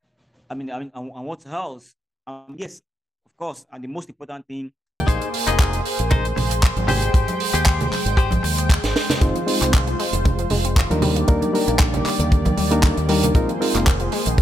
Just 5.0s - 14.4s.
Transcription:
Already playing: A#3
5.07 A#1 D#4 G#4 C5, kick, closed hi-hat
5.21 closed hi-hat
5.34 open hi-hat
5.47 F1 D#4 G#4 D#5, clap, closed hi-hat
5.59 kick, clap, closed hi-hat
5.73 closed hi-hat
5.85 open hi-hat
5.99 A#1, closed hi-hat
6.11 D#4 G#4 C5, kick, closed hi-hat, low conga
6.25 closed hi-hat
6.36 A#1, muted clean electric guitar stroke, open hi-hat, low conga
6.50 muted clean electric guitar stroke, closed hi-hat
6.63 kick, clap, closed hi-hat
6.76 G#1, closed hi-hat, high conga
6.88 G#3 G4 G#4 C5 G5, open hi-hat, low conga
7.02 closed hi-hat
7.14 G#1, kick, closed hi-hat
7.28 closed hi-hat, high conga
7.40 open hi-hat
7.54 D#2 G4 G#4 C5, closed hi-hat
7.66 kick, clap, closed hi-hat
7.81 closed hi-hat, low conga
7.92 muted fingered electric bass stroke, clap, open hi-hat, high conga
8.06 G#1, closed hi-hat
8.17 G4 G#4 C5, kick, closed hi-hat
8.31 kick, closed hi-hat, high conga
8.43 D#2, muted clean electric guitar stroke, open hi-hat
8.57 muted clean electric guitar stroke, closed hi-hat
8.69 kick, clap, closed hi-hat
8.84 G#1, snare, closed hi-hat
8.96 snare, open hi-hat
9.10 snare, closed hi-hat, low conga
9.21 F1 D#3 G#3 C4 D#4 F4 C5, kick, closed hi-hat
9.35 F3, closed hi-hat
9.47 G#3 C4 D#4 F4 C5, open hi-hat
9.61 C2 C4, clap, closed hi-hat
9.74 D#3, kick, clap, closed hi-hat
9.87 F3, closed hi-hat
10.00 G#3, open hi-hat
10.13 F1 D#3, closed hi-hat
10.25 D#3, kick, closed hi-hat, low conga
10.39 F3, closed hi-hat
10.50 F1 G#3, open hi-hat, low conga
10.65 C4, closed hi-hat
10.76 D#3, kick, clap, closed hi-hat
10.90 D#2 F3 G3 A#3 D4 D#4 A#4, closed hi-hat, high conga
11.02 G3 A#3 G4 D5, open hi-hat, low conga
11.16 A#3, closed hi-hat
11.28 D#2 D3 G3 A#3 D4 D#4 A#4, kick, closed hi-hat
11.42 D#3, closed hi-hat, high conga
11.53 G3 A#3 D4 D#4 A#4, open hi-hat
11.68 A#1 A#3, closed hi-hat
11.79 D3, kick, clap, closed hi-hat
11.94 D#3, closed hi-hat, low conga
12.05 G3, muted fingered electric bass stroke, clap, open hi-hat
12.19 D#2 D3, closed hi-hat
12.32 D3, kick, closed hi-hat
12.45 D#3, kick, closed hi-hat, high conga
12.57 D#2 G3, open hi-hat
12.71 G3 A#3 D4 D#4 A#4, closed hi-hat
12.83 D3, kick, clap, closed hi-hat
12.97 D#2 D#3, closed hi-hat
13.08 G3 A#3 D4 D#4 A#4, open hi-hat
13.23 A#3, closed hi-hat, low conga
13.35 A#1 D#3 G#3 C4 D#4 F4 G#4 A#4 C5, kick, closed hi-hat
13.49 F3, closed hi-hat
13.60 G#3 C4 D#4 F4 A#4, open hi-hat
13.75 F1 A#3, clap, closed hi-hat
13.87 D#3, kick, clap, closed hi-hat
14.00 F3, closed hi-hat
14.12 G#3, open hi-hat
14.26 A#1 D#3, closed hi-hat
14.38 kick, closed hi-hat, low conga

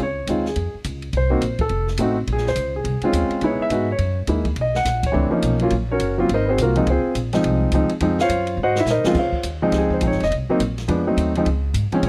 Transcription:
0.00 C#2 C#5
0.27 D#2 G#3 C4 D#4 F4, kick, hi-hat pedal, ride
0.45 G#4, snare
0.56 F2, kick, ride
0.74 muted upright bass stroke
0.84 C#2, kick, hi-hat pedal, ride
1.02 ride
1.13 C2, kick, ride
1.17 C5
1.30 A#3 C4 D#4 F#4
1.41 A#1, kick, hi-hat pedal, ride
1.59 A4, kick, ride
1.69 F1, kick, ride
1.87 snare
1.97 A1 A3 C4 D#4 F#4, kick, hi-hat pedal, ride
2.27 A#1, kick, ride
2.33 G#4
2.37 snare
2.47 C5, snare
2.55 C#2, kick, hi-hat pedal, ride
2.76 G#4
2.84 C2, kick, ride
3.01 G#3 C4 C#4 F4, muted upright bass stroke, ride
3.13 D#2, kick, hi-hat pedal, ride
3.30 muted upright bass stroke, ride
3.41 C#2 G#3 B3 D#4 E4, kick, ride
3.46 C#5
3.59 E5, muted upright bass stroke
3.70 G#2 G#3 B3 D#4 F#4, kick, hi-hat pedal, ride
3.92 C#5
3.98 F#2, kick, ride
4.27 D#2 G#3 A#3 D#4 E4, kick, hi-hat pedal, ride
4.45 kick, ride
4.56 B1, kick, ride
4.61 D#5
4.74 F#5, snare
4.85 A#1, kick, snare, hi-hat pedal, ride
5.03 C#5, kick, ride
5.12 C#2 E3 A3 C4 D4
5.31 F3 A#3 C#4 D#4, muted upright bass stroke
5.42 B1, kick, hi-hat pedal, ride
5.59 F#3 A#3 C#4 F4, ride
5.70 A#1, kick, ride
5.92 C#4 F#4 A#4 C#5
6.00 F#1, kick, hi-hat pedal, ride
6.18 F#3 A#3 C4 F4
6.29 G#1, kick, ride
6.34 D#4 A#4 C5 D#5
6.49 C4 F#4 G#4 C5
6.58 C2 A#3, kick, hi-hat pedal, ride
6.62 F4 F#4 A#4
6.76 F3 G#3 C4 D#4, ride
6.87 C#2 C5, kick, ride
6.91 C4 F4 G#4
7.04 muted upright bass stroke
7.15 A#1, kick, hi-hat pedal, ride
7.33 F3 G#3 C4 D#4, snare, ride
7.43 C2, kick, ride
7.72 C#2 F3 G#3 C4 D#4, kick, hi-hat pedal, ride
7.89 muted upright bass stroke, ride
8.00 F2 F3 G#3 C4 D#4, kick, ride
8.19 C5 C#5 F5, snare
8.23 F4
8.29 F#2, kick, hi-hat pedal, ride
8.47 ride
8.57 G#2
8.63 F#4 C5 D#5 F#5
8.75 snare
8.80 E4 E5
8.86 A#2, snare, hi-hat pedal
8.91 D#4 A#4 C5 D#5
9.04 C#2 F3 G#3 C4 F4, muted upright bass stroke, snare
9.15 C#2, kick, crash
9.19 F4 C5 C#5 F5
9.32 muted upright bass stroke, kick
9.43 D#2, kick, hi-hat pedal, ride
9.62 F3 G#3 C4 D#4
9.72 C#2 G4, kick, snare, ride
9.78 G#4
9.90 C5, kick
10.01 A#1 F3 G#3 C4 D#4, kick, hi-hat pedal, ride
10.07 C#5
10.11 G#1, snare
10.20 F1 D#5, snare, ride
10.30 C2, kick, ride
10.48 F#3 A#3 C4 D#4, muted upright bass stroke
10.59 A#1, kick, hi-hat pedal, ride
10.78 snare, ride
10.88 F2 F3 G#3 B3 D4, kick, ride
11.07 F#3 A3 C4 D#4
11.17 D#2, kick, hi-hat pedal, ride
11.35 F3 G#3 C4 D#4, ride
11.45 C#2, kick, ride
11.74 G#2, kick, hi-hat pedal, ride
11.91 F3 G#3 C4 C#4, muted upright bass stroke, ride
12.02 A#2, kick, ride

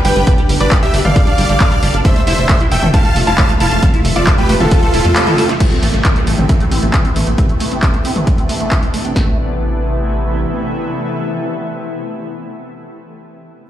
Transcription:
Already playing: B2 D3 G3 D4 G4
0.05 G1 G3 B4 G5, open hi-hat
0.16 G1 G3, closed hi-hat
0.27 D4 A4, kick, closed hi-hat
0.38 G3, closed hi-hat
0.49 G1 G3, open hi-hat
0.60 G1 D4 B4 D5, closed hi-hat
0.71 G3, kick, clap, closed hi-hat
0.83 G3 G4 E5, closed hi-hat
0.94 G1 D4, open hi-hat
1.05 G1 G3 D5 F5, closed hi-hat, mid tom
1.16 G3, kick, closed hi-hat
1.27 D4, closed hi-hat
1.38 G1 G3, open hi-hat
1.49 G1 G3, closed hi-hat
1.60 D4, kick, clap, closed hi-hat
1.72 G3, closed hi-hat
1.83 G1 G3, open hi-hat
1.94 G1 D4, closed hi-hat
2.05 C3 F3 A3 F4 C5 E5, kick, closed hi-hat
2.16 A3, closed hi-hat
2.27 F1 E4 C5 E5, open hi-hat
2.38 F1 A3, closed hi-hat
2.49 A3, kick, clap, closed hi-hat
2.60 E4, closed hi-hat
2.72 F1 A3 E5 G5, open hi-hat
2.83 F1 A3, closed hi-hat, mid tom
2.94 E4 F5 A5, kick, closed hi-hat
3.05 A3, closed hi-hat
3.16 F1 A3, open hi-hat
3.27 F1 E4 F5 A5, closed hi-hat
3.38 A3, kick, clap, closed hi-hat
3.49 A3, closed hi-hat
3.60 F1 E4 F5 A5, open hi-hat
3.71 F1 A3, closed hi-hat
3.83 A3 G4, kick, closed hi-hat, mid tom
3.94 E4, closed hi-hat
4.05 F1 A3, open hi-hat
4.16 F1 A3 F4 D5, closed hi-hat
4.27 E4, kick, clap, closed hi-hat
4.38 A3 G4 B4, closed hi-hat
4.49 F1 A3, open hi-hat
4.60 F1 E4 F4 A4, closed hi-hat, mid tom
4.71 A3, kick, closed hi-hat
4.83 A3, closed hi-hat
4.94 F1 E4, open hi-hat
5.05 F2 A3, closed hi-hat
5.16 A3, clap, closed hi-hat
5.27 E4, closed hi-hat, mid tom
5.38 A3, snare, open hi-hat
5.49 A3, snare, closed hi-hat
5.60 C3 E3 A3 B3 E4, kick, closed hi-hat, crash, downlifter
5.72 C4, closed hi-hat
5.83 A1 A3, open hi-hat
5.94 A1 A3, closed hi-hat
6.05 C4, kick, clap, closed hi-hat
6.16 A3, closed hi-hat
6.27 A1 A3, open hi-hat
6.38 A1 C4, closed hi-hat, mid tom
6.49 A3, kick, closed hi-hat
6.60 A3, closed hi-hat
6.71 A1 C4, open hi-hat
6.83 A1 A3, closed hi-hat
6.94 A3, kick, clap, closed hi-hat
7.05 C4, closed hi-hat
7.16 A1 A3, open hi-hat
7.27 A1 A3, closed hi-hat
7.38 C4 D4, kick, closed hi-hat
7.49 A3, closed hi-hat
7.60 A3, open hi-hat
7.71 C4, closed hi-hat
7.83 A3, kick, clap, closed hi-hat
7.94 A3, closed hi-hat
8.05 C4, open hi-hat
8.16 A3, closed hi-hat, mid tom
8.27 A3, kick, closed hi-hat
8.38 C4, closed hi-hat
8.49 A3, open hi-hat
8.60 A3, closed hi-hat
8.71 C4, kick, clap, closed hi-hat
8.83 A3, closed hi-hat
8.94 A3, open hi-hat
9.05 C4, closed hi-hat
9.16 A1 C3 E3 A3 B3 E4, kick, snare

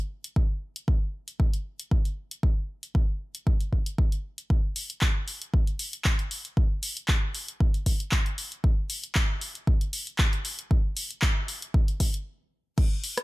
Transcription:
0.24 closed hi-hat
0.36 kick
0.76 closed hi-hat
0.88 kick
1.28 closed hi-hat
1.40 kick
1.54 closed hi-hat
1.79 closed hi-hat
1.91 kick
2.05 closed hi-hat
2.31 closed hi-hat
2.43 kick
2.83 closed hi-hat
2.95 kick
3.35 closed hi-hat
3.47 kick
3.61 closed hi-hat
3.73 kick
3.86 closed hi-hat
3.98 kick
4.12 closed hi-hat
4.38 closed hi-hat
4.50 kick
4.76 open hi-hat
4.90 closed hi-hat
5.01 kick, clap
5.28 open hi-hat
5.42 closed hi-hat
5.54 kick
5.67 closed hi-hat
5.79 open hi-hat
5.93 closed hi-hat
6.05 kick, clap
6.19 closed hi-hat
6.31 open hi-hat
6.45 closed hi-hat
6.57 kick
6.83 open hi-hat
6.97 closed hi-hat
7.08 kick, clap
7.35 open hi-hat
7.48 closed hi-hat
7.60 kick
7.74 closed hi-hat
7.86 kick, open hi-hat
8.00 closed hi-hat
8.12 kick, clap
8.26 closed hi-hat
8.38 open hi-hat
8.52 closed hi-hat
8.64 kick
8.90 open hi-hat
9.04 closed hi-hat
9.15 kick, clap
9.41 open hi-hat
9.55 closed hi-hat
9.67 kick
9.81 closed hi-hat
9.93 open hi-hat
10.07 closed hi-hat
10.18 kick, clap
10.33 closed hi-hat
10.45 open hi-hat
10.59 closed hi-hat
10.71 kick
10.97 open hi-hat
11.11 closed hi-hat
11.22 kick, clap
11.48 open hi-hat
11.62 closed hi-hat
11.74 kick
11.88 closed hi-hat
12.00 kick, open hi-hat
12.14 closed hi-hat
12.78 kick, crash
13.04 open hi-hat
13.18 cross-stick, closed hi-hat

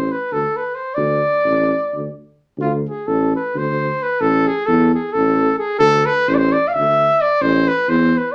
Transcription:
Already playing: A1 C5
0.11 B4
0.32 D2 A4
0.56 B4
0.75 C5
0.95 D2 D5
1.44 A1
1.94 D2
2.58 D2 F4
2.89 G#4
3.07 A1 A4
3.36 B4
3.55 D2 C5
4.03 B4
4.20 A1 A4
4.47 G#4
4.66 E2 A4
4.95 G#4
5.12 A1 A4
5.59 G#4
5.79 D2 A4
6.06 B4
6.28 A1 C5
6.34 C5 D5
6.52 D5
6.68 F5
6.73 D2 E5
7.21 D5
7.41 A1 C5
7.68 B4
7.88 E2 C5
8.17 B4

